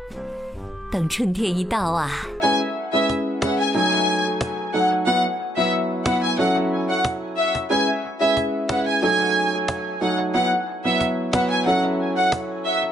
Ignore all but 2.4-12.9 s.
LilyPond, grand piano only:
\new Staff \with { instrumentName = "Grand piano" } { \time 4/4 \key cis \minor \tempo 4 = 91 <gis cis' e' b'>16 r8 <gis cis' e' b'>8. <gis cis' e' b'>8 <fis a dis' a'>4. <fis a dis' a'>8 | <fis b e' b'>16 r8 <fis b e' b'>8. <fis b e' b'>8 <fis cis' e' a'>4.~ <fis cis' e' a'>16 r16 | <gis cis' e' b'>16 r8 <gis cis' e' b'>8. <gis cis' e' b'>8 <fis a dis' a'>4. <fis a dis' a'>8 | <fis b e' b'>16 r8 <fis b e' b'>8. <fis b e' b'>8 <fis cis' e' a'>4.~ <fis cis' e' a'>16 r16 | }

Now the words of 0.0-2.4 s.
：“等春天一到啊。”